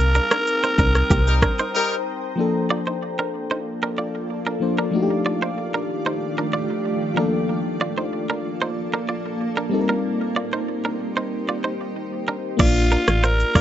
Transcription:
Already playing: fm bass C2, fm electric piano G3 C4 D#4 A#4, alto saxophone A#4, ambient pad C5 G5 A#5 D#6
0.15 clean electric guitar D4 A#4, shaker
0.31 clean electric guitar D4 A#4, cross-stick, shaker
0.47 shaker
0.63 clean electric guitar D#4 C5, shaker
0.78 fm bass C2, clean electric guitar D4 A#4, kick, shaker
0.95 cross-stick, shaker
1.10 fm bass C2, clean electric guitar A#3 G4, kick, shaker
1.27 horn section G3 D#4 A#4, shaker
1.42 clean electric guitar D4 A#4, kick, cross-stick, shaker
1.59 clean electric guitar D#4 C5, shaker
1.74 horn section G3 D#4 A#4
2.36 fm electric piano F3 A#3 D4, ambient pad A#3 F4 A4 D5
2.41 fm electric piano A4
2.70 clean electric guitar F4 D5
2.87 clean electric guitar D#4 C5
3.19 clean electric guitar D4 A#4
3.51 clean electric guitar D#4 C5
3.83 clean electric guitar D4 A#4
3.98 clean electric guitar F4 D5
4.47 clean electric guitar D4 A#4
4.60 fm electric piano F3 A#3 D4 C5
4.79 clean electric guitar D4 A#4
4.91 ambient pad D#3 A3 G4, fm electric piano F3 A3 D4 D#4
4.96 fm electric piano F#4
5.02 fm electric piano G4
5.26 clean electric guitar F4 D5
5.42 clean electric guitar D#4 C5
5.74 clean electric guitar D4 A#4
6.06 clean electric guitar D#4 C5
6.38 clean electric guitar D4 A#4
6.53 clean electric guitar F4 D5
7.14 fm electric piano F3 A#3 D4, ambient pad A#3 A4, clean electric guitar D4 A#4
7.19 fm electric piano A4
7.81 clean electric guitar F4 D5
7.98 clean electric guitar D#4 C5
8.30 clean electric guitar D4 A#4
8.62 clean electric guitar D#4 C5
8.94 clean electric guitar D4 A#4
9.09 clean electric guitar F4 D5
9.57 clean electric guitar D4 A#4
9.69 fm electric piano G3 C4 D#4, ambient pad D#4 G4 C5
9.74 fm electric piano A4
9.81 fm electric piano A#4
9.89 clean electric guitar D4 A#4
10.36 clean electric guitar F4 D5
10.53 clean electric guitar D#4 C5
10.85 clean electric guitar D4 A#4
11.17 clean electric guitar D#4 C5
11.49 clean electric guitar F4 D5
11.64 clean electric guitar D#4 C5
12.28 clean electric guitar D4 A#4
12.57 fm bass A#1, fm electric piano A#3 D4 F4, alto saxophone F4, clean electric guitar F4 D5, kick, crash, shaker
12.62 fm electric piano D5
12.76 shaker
12.91 clean electric guitar D4 A#4, shaker
13.08 fm bass A1, cross-stick, shaker
13.24 clean electric guitar F4 C5, alto saxophone A#4, shaker
13.40 shaker
13.55 fm bass C2, clean electric guitar F4 D5, alto saxophone A#4, kick, cross-stick, open hi-hat

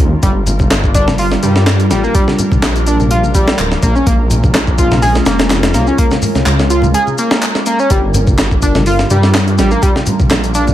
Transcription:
Already playing: analog synth pad G#3 C#4 F4 A#4
0.00 detuned saw bass D#2
0.23 detuned saw bass G1, analog synth lead G3, analog synth pad G3 D4 A#4, kick, closed hi-hat, shaker
0.46 closed hi-hat, low conga, shaker
0.59 kick, high conga, shaker
0.71 snare, clap, closed hi-hat, shaker
0.84 kick, shaker
0.94 analog synth lead D4, kick, closed hi-hat, shaker
1.08 snare, high conga, low conga, shaker
1.18 analog synth lead F4, open hi-hat, shaker
1.32 snare, shaker
1.43 detuned saw bass G2, analog synth lead G3, closed hi-hat, high conga, shaker
1.56 analog synth lead G3, snare, shaker
1.67 snare, clap, closed hi-hat, shaker
1.80 closed hi-hat, shaker
1.91 detuned saw bass A1, analog synth lead G3, snare, closed hi-hat, shaker
2.04 analog synth lead A#3, shaker
2.15 analog synth lead G3, kick, closed hi-hat, shaker
2.28 snare, high conga
2.39 closed hi-hat, low conga, shaker
2.51 detuned saw bass A#1, kick, high conga, shaker
2.62 detuned saw bass A#1, snare, clap, closed hi-hat, shaker
2.76 closed hi-hat, shaker
2.87 analog synth lead D4, closed hi-hat, shaker
3.00 high conga, low conga, shaker
3.11 analog synth lead F4, closed hi-hat, shaker
3.24 high conga, shaker
3.35 analog synth lead G3, kick, closed hi-hat, shaker
3.48 analog synth lead G3, snare, shaker
3.59 detuned saw bass D1, clap, closed hi-hat, shaker
3.72 snare, shaker
3.83 detuned saw bass A#1, analog synth pad G#3 C#4 F4, analog synth lead A#3, kick, closed hi-hat, shaker
3.95 analog synth lead C#4, shaker
4.07 detuned saw bass A#1, analog synth lead A#3, kick, closed hi-hat, shaker
4.30 closed hi-hat, low conga, shaker
4.44 kick, high conga, shaker
4.54 snare, clap, closed hi-hat, shaker
4.67 kick, shaker
4.78 analog synth lead F4, kick, closed hi-hat, shaker
4.91 snare, high conga, low conga, shaker
5.02 analog synth lead G#4, open hi-hat, shaker
5.15 snare, shaker
5.26 detuned saw bass F1, analog synth lead A#3, snare, closed hi-hat, high conga, shaker
5.39 analog synth lead A#3, snare, closed hi-hat, shaker
5.50 snare, clap, closed hi-hat, shaker
5.63 snare, closed hi-hat, shaker
5.74 detuned saw bass C2, analog synth lead A#3, snare, closed hi-hat, shaker
5.87 analog synth lead C#4, shaker
5.98 analog synth lead A#3, kick, closed hi-hat, shaker
6.11 snare, high conga, shaker
6.22 open hi-hat, low conga, shaker
6.35 detuned saw bass C#2, snare, high conga, shaker
6.46 detuned saw bass C#2, clap, closed hi-hat, shaker
6.59 snare, shaker
6.70 analog synth lead F4, closed hi-hat, shaker
6.82 high conga, low conga, shaker
6.94 analog synth lead G#4, closed hi-hat, shaker
7.07 high conga, shaker
7.18 analog synth lead A#3, closed hi-hat, shaker
7.31 analog synth lead A#3, snare, shaker
7.42 clap, closed hi-hat, shaker
7.55 snare, shaker
7.66 analog synth lead A#3, closed hi-hat, shaker
7.79 analog synth lead C#4, shaker
7.90 detuned saw bass G1, analog synth pad G3 D4 F4, analog synth lead G3, kick, closed hi-hat, shaker
8.14 closed hi-hat, low conga, shaker
8.27 kick, high conga, shaker
8.38 snare, clap, closed hi-hat, shaker
8.51 kick, shaker
8.62 analog synth lead D4, kick, closed hi-hat, shaker
8.75 snare, high conga, low conga, shaker
8.86 analog synth lead F4, open hi-hat, shaker
8.99 snare, shaker
9.10 detuned saw bass G2, analog synth lead G3, closed hi-hat, high conga, shaker
9.23 analog synth lead G3, snare, shaker
9.34 snare, clap, closed hi-hat, shaker
9.47 closed hi-hat, shaker
9.58 detuned saw bass A1, analog synth lead G3, snare, closed hi-hat, shaker
9.71 analog synth lead A#3, shaker
9.82 analog synth lead G3, kick, closed hi-hat, shaker
9.96 snare, high conga
10.06 closed hi-hat, low conga, shaker
10.20 detuned saw bass A#1, kick, high conga, shaker
10.30 detuned saw bass A#1, snare, clap, closed hi-hat, shaker
10.44 closed hi-hat, shaker
10.55 analog synth lead D4, closed hi-hat, shaker
10.67 high conga, low conga, shaker

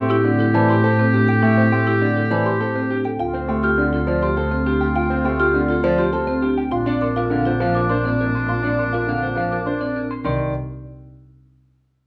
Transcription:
Already playing: double bass A2, grand piano A3, marimba G4, oboe G4, clean electric guitar G5, celesta C6
0.10 marimba E4, clean electric guitar G4, celesta E6
0.24 grand piano D3, marimba C4, clean electric guitar D5
0.39 marimba E4, clean electric guitar A4
0.54 grand piano E3, marimba C5, clean electric guitar D5, celesta A5
0.69 marimba E4, clean electric guitar G4, celesta C6
0.84 grand piano C4, marimba G4, clean electric guitar A4, celesta A5
0.99 marimba C4, clean electric guitar C5
1.13 marimba D4, clean electric guitar G4
1.28 marimba A4, clean electric guitar G5
1.42 grand piano A3, marimba E4, celesta E5, clean electric guitar G5
1.57 grand piano C4, marimba C4, clean electric guitar C5
1.72 grand piano A3, marimba G4, clean electric guitar G5, celesta C6
1.87 marimba E4, clean electric guitar G4, celesta E6
2.01 grand piano D3, marimba C4, clean electric guitar D5
2.17 marimba E4, clean electric guitar A4
2.31 grand piano E3, marimba C5, clean electric guitar D5, celesta A5
2.46 marimba E4, clean electric guitar G4, celesta C6
2.60 grand piano C4, marimba G4, clean electric guitar A4, celesta A5
2.75 marimba C4, clean electric guitar C5
2.90 marimba D4, clean electric guitar G4
3.05 marimba A4, clean electric guitar G5
3.19 double bass D2, marimba F4, oboe F4, celesta F5, clean electric guitar G5
3.33 grand piano C4, marimba C4, clean electric guitar C5
3.48 grand piano A3, marimba G4, clean electric guitar G5, celesta C6
3.63 marimba F4, clean electric guitar G4, celesta F6
3.78 grand piano D3, marimba C4, clean electric guitar D5
3.93 marimba F4, clean electric guitar A4
4.07 grand piano F3, marimba C5, clean electric guitar D5
4.22 marimba F4, clean electric guitar G4, celesta C6
4.37 grand piano C4, marimba G4, clean electric guitar A4, celesta A5
4.51 marimba C4, clean electric guitar C5
4.66 marimba D4, clean electric guitar G4
4.81 clean electric guitar G5
4.96 marimba F4, celesta F5, clean electric guitar G5
5.10 grand piano C4, marimba C4, clean electric guitar C5
5.25 grand piano A3, marimba G4, clean electric guitar G5, celesta C6
5.40 marimba F4, clean electric guitar G4, celesta F6
5.54 grand piano D3, marimba C4, clean electric guitar D5
5.69 marimba F4, clean electric guitar A4
5.84 grand piano F3, marimba C5, clean electric guitar D5
5.98 marimba F4, clean electric guitar G4, celesta C6
6.13 grand piano C4, marimba G4, clean electric guitar A4, celesta A5
6.27 marimba C4, clean electric guitar C5
6.42 marimba D4, clean electric guitar G4
6.58 clean electric guitar G5
6.72 double bass A#1, oboe D4, marimba F4, celesta F5, clean electric guitar C6
6.86 marimba C4, grand piano D4, clean electric guitar D5
7.01 marimba A#4, clean electric guitar C6, celesta D6
7.16 marimba F4, clean electric guitar A#4, celesta F5
7.30 grand piano D3, marimba C4, clean electric guitar F5
7.45 marimba F4, clean electric guitar C5
7.60 grand piano F3, clean electric guitar F5
7.75 marimba F4, clean electric guitar A#4, celesta D6
7.89 grand piano D4, marimba A#4, clean electric guitar C5, celesta C6
8.04 marimba C4, clean electric guitar D5
8.19 marimba D4, clean electric guitar A#4
8.35 clean electric guitar C6
8.49 marimba F4, celesta F5, clean electric guitar C6
8.63 marimba C4, grand piano D4, clean electric guitar D5
8.78 marimba A#4, clean electric guitar C6, celesta D6
8.93 marimba F4, clean electric guitar A#4, celesta F5
9.07 grand piano D3, marimba C4, clean electric guitar F5
9.23 marimba F4, clean electric guitar C5
9.36 grand piano F3, clean electric guitar F5
9.51 marimba F4, clean electric guitar A#4, celesta D6
9.66 grand piano D4, marimba A#4, clean electric guitar C5, celesta C6
9.81 marimba C4, clean electric guitar D5
9.95 marimba D4, clean electric guitar A#4
10.11 clean electric guitar C6
10.24 double bass C2, grand piano D#3, marimba D#4, clean electric guitar D5, celesta C6

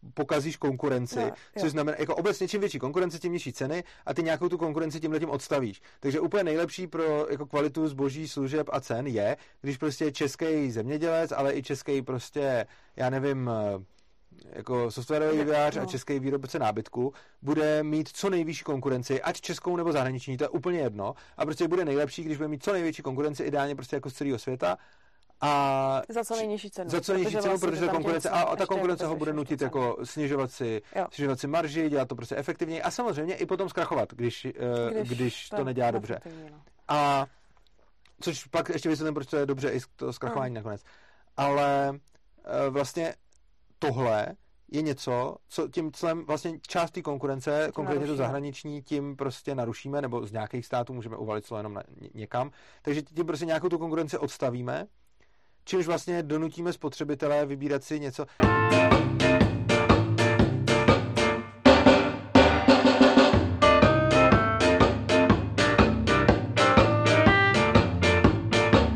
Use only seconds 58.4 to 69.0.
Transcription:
58.42 upright bass A1, horn section F4 A4, kick, cabasa
58.70 clean electric guitar C4 F4 A4 D#5, closed hi-hat, cabasa
58.91 upright bass C2, muted clean electric guitar stroke, kick, cross-stick, cabasa
59.20 clean electric guitar C4 F4 A4 D#5, closed hi-hat, cabasa
59.41 upright bass A#1, kick, cabasa
59.69 clean electric guitar A#3 F4 A4 D5, closed hi-hat, cabasa
59.89 upright bass A1, kick, cross-stick, cabasa
60.18 clean electric guitar A#3 F4 A4 D5, closed hi-hat, cabasa
60.39 upright bass C2, kick, cabasa
60.67 clean electric guitar A#3 F4 A4 D5, closed hi-hat, cabasa
60.88 upright bass A#1, muted clean electric guitar stroke, kick, cross-stick, cabasa
61.16 upright bass D2, clean electric guitar A#3 F4 A4 D5, closed hi-hat, cabasa
61.65 upright bass D#2, clean electric guitar D4 G4 A#4 D5, kick, snare, crash
61.86 upright bass D#2, clean electric guitar D4 G4 A#4 D5, kick, snare
62.35 upright bass D#2, clean electric guitar D4 G4 A#4 D5, kick, snare, crash
62.68 snare
62.84 snare
63.00 snare
63.17 snare
63.33 upright bass F2, kick
63.62 upright bass D2, clean electric guitar C4 F4 A4 D#5, tenor saxophone D4, closed hi-hat
63.82 upright bass C2, tenor saxophone D#4, kick, cross-stick
64.11 clean electric guitar C4 F4 A4 D#5, tenor saxophone C4, closed hi-hat
64.31 upright bass D#2, tenor saxophone A3, kick
64.60 clean electric guitar C4 F4 A4 D#5, closed hi-hat
64.80 upright bass D2, muted clean electric guitar stroke, kick, cross-stick
65.09 clean electric guitar C4 F4 A4 D#5, closed hi-hat
65.30 upright bass D#2, kick
65.58 upright bass A#1, clean electric guitar D4 G4 A#4 D5, closed hi-hat
65.78 upright bass D2, kick, cross-stick
66.07 upright bass C2, clean electric guitar D4 G4 A#4 D5, closed hi-hat
66.28 upright bass A#1, kick
66.57 tenor saxophone C4, clean electric guitar D4 G4 A#4 D5, closed hi-hat
66.77 upright bass A1, tenor saxophone D4, muted clean electric guitar stroke, kick, cross-stick
67.05 clean electric guitar D4 G4 A#4 D5, closed hi-hat
67.11 tenor saxophone D#4
67.26 upright bass A#1, tenor saxophone G4, kick
67.54 upright bass D2, clean electric guitar A#3 F4 A4 D5, closed hi-hat
67.75 upright bass F2, kick, cross-stick
68.02 clean electric guitar A#3 F4 A4 D5, closed hi-hat
68.24 upright bass A1, kick
68.52 clean electric guitar A#3 F4 A4 D5, closed hi-hat
68.73 upright bass D2, muted clean electric guitar stroke, kick, cross-stick

